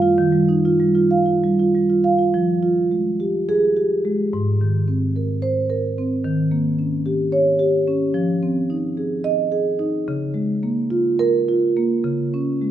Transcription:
Already playing: D#3 F5
0.02 F4
0.18 D#3
0.33 G3
0.49 D#4
0.65 F4
0.80 G3
0.95 F4
1.11 F5
1.26 F4
1.44 G3
1.59 F4
1.75 G3
1.90 F4
2.04 F5
2.19 F4
2.34 F3
2.63 F4
2.91 G#3
3.20 G4
3.49 G#4
3.77 G4
4.05 G#3
4.33 G#2
4.61 D#3
4.88 C4
5.16 A#4
5.42 C5
5.70 A#4
5.98 C4
6.25 D#3
6.51 A#3
6.79 C#4
7.06 G4
7.32 C#5
7.59 G4
7.88 C#4
8.14 F3
8.43 C4
8.70 D#4
8.97 G#4
9.24 D#5
9.52 G#4
9.79 D#4
10.08 C#3
10.34 G#3
10.63 A#3
10.90 F4
11.19 A#4
11.48 F4
11.77 A#3
12.04 C#3
12.34 C#4
12.61 G#3

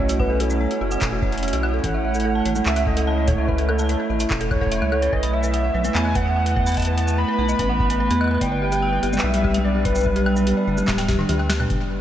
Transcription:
Already playing: B1 A3 C#4 E4 C#5 F#5
0.00 C#5
0.09 F#4, closed hi-hat, shaker
0.19 B4 F#5, kick
0.30 A4
0.40 F#4 A4, closed hi-hat
0.50 C#5, shaker
0.61 C#5
0.71 F#4, closed hi-hat
0.81 F#1 F#4
0.91 F#5, shaker
1.02 E1 A4, kick, clap, closed hi-hat
1.12 F#4
1.22 C#5, kick
1.32 C#5, closed hi-hat
1.38 closed hi-hat
1.43 F#4, closed hi-hat
1.48 closed hi-hat
1.53 B1 F#4, closed hi-hat
1.63 F#5, high woodblock
1.74 A4
1.84 A1 A4 F#5, kick, closed hi-hat
1.94 E5
2.05 E5
2.15 A4, shaker
2.20 closed hi-hat
2.25 A4
2.35 A5
2.45 A1 C#5, closed hi-hat
2.56 A4, high tom, shaker
2.66 C#2 E5, clap
2.76 E5, closed hi-hat, high woodblock
2.86 A4 D#5, kick
2.97 A4, closed hi-hat
3.07 A5
3.17 C#5
3.27 A4 C#5, kick, closed hi-hat
3.30 kick
3.33 kick
3.38 E5
3.48 B4 E5, kick
3.58 A4, closed hi-hat
3.69 A4, high woodblock
3.79 A5, shaker
3.89 C#5, closed hi-hat
4.00 A4
4.10 A1 E5
4.20 E5, closed hi-hat, shaker
4.30 E1 A4, kick, clap
4.41 A4, closed hi-hat
4.51 A4 C#5, kick, high woodblock
4.56 kick
4.61 A4, kick
4.66 kick
4.71 E5, closed hi-hat
4.82 C#2 E5, high woodblock
4.92 A4, high woodblock
5.02 B4, closed hi-hat
5.13 B1 B4 D#5, kick
5.23 B5, closed hi-hat
5.27 B3 B4
5.33 D#5 E5
5.43 B4, shaker
5.54 F#5, closed hi-hat
5.64 F#5
5.74 B1 B4
5.84 B4, closed hi-hat, high tom, shaker
5.95 E2 G#5 B5, clap
6.05 D#5, high woodblock
6.15 B4 F#5, kick, closed hi-hat
6.26 F#5
6.36 F#5
6.46 B4, closed hi-hat
6.56 B4, kick
6.67 B5, closed hi-hat, shaker
6.69 closed hi-hat
6.72 closed hi-hat
6.74 D#5, closed hi-hat
6.77 A5, kick, closed hi-hat
6.80 closed hi-hat
6.82 closed hi-hat
6.85 B4, closed hi-hat
6.97 F#5, closed hi-hat
7.08 F#5, shaker
7.18 B4 B5
7.28 B4
7.39 B1 B5
7.49 D#5, shaker
7.59 A1 B4, kick, closed hi-hat
7.69 F#5
7.80 F#5, kick
7.90 B4, closed hi-hat
8.00 B4
8.10 E2 B5, closed hi-hat
8.21 D#5, high woodblock
8.24 high woodblock
8.28 high woodblock
8.31 B4, high woodblock
8.34 high woodblock
8.38 G1 G3 D5 G5, kick, closed hi-hat, high woodblock
8.52 D4 D5
8.62 G4
8.72 G4, closed hi-hat, shaker
8.82 G5
8.93 B4
9.03 G1 G4, closed hi-hat
9.13 D5, high tom, shaker
9.18 clap
9.23 B1 D5 E5
9.34 G4, closed hi-hat
9.44 G4, kick, high tom
9.51 G5, closed hi-hat, high tom
9.58 high tom
9.65 B4 D5
9.75 G4
9.85 B4 D5, kick, closed hi-hat
9.95 D5, shaker
9.98 shaker
10.01 shaker
10.06 G4, kick
10.16 G4, closed hi-hat
10.26 G5, high woodblock
10.36 B4, shaker
10.47 G4, closed hi-hat
10.57 D5
10.67 G1 D5
10.78 G4, high tom, shaker
10.83 high tom
10.88 D1 G4, kick, snare, clap, high tom
10.98 G5, snare, closed hi-hat
11.08 D1 G4, kick, snare
11.12 kick
11.15 D4, kick, mid tom
11.29 D2 G4, closed hi-hat, mid tom
11.39 G5, high woodblock
11.49 G4, snare, high woodblock
11.60 B4, mid tom, high woodblock
11.70 F#1, kick, closed hi-hat

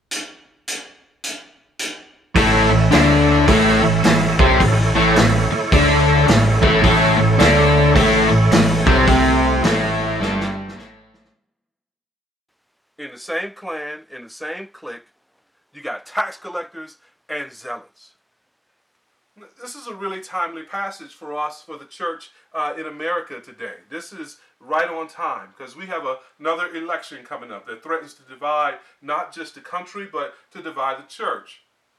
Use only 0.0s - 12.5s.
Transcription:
0.11 closed hi-hat
0.68 closed hi-hat
1.24 closed hi-hat
1.79 closed hi-hat
2.35 A1 A2 A3 E4 A4 C#5 E5, kick, open hi-hat
2.71 A1 A2
2.91 D2 D3 D4, snare, open hi-hat
3.47 A1 A2 A3, kick, open hi-hat
3.83 A1 A2
4.04 A1 A2, snare, open hi-hat
4.39 C2 C3 C4, kick
4.60 A1 A2 E4 A4 C#5, kick, open hi-hat
4.95 A1 A2 A3
5.16 A1 A2, snare, open hi-hat
5.50 muted picked electric bass stroke, muted overdriven electric guitar stroke
5.72 D2 D3 D4, kick, open hi-hat
6.28 A1 A2, snare, open hi-hat
6.62 A1 A2 A3, kick
6.83 A1 A2 A3 E4 A4 C#5, kick, open hi-hat
7.18 A1 A2
7.39 D2 D3 D4, snare, open hi-hat
7.95 A1 A2 A3, kick, open hi-hat
8.29 A1 A2
8.52 A1 A2, snare, open hi-hat
8.86 C2 C3 C4, kick
9.07 C2 C3 A3 C4 E4, kick, open hi-hat
9.64 A1 A2 A3, snare, open hi-hat
10.20 G1 G2 G3, snare
10.40 snare
10.68 snare
10.76 A1 A2 A3, snare
11.14 snare
11.24 snare

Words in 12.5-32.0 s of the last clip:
In the same clan, in the same clique, you got tax collectors and zealots. This is a really timely passage for us, for the church uh, in America today. This is right on time because we have a, another election coming up that threatens to divide not just the country, but to divide the church.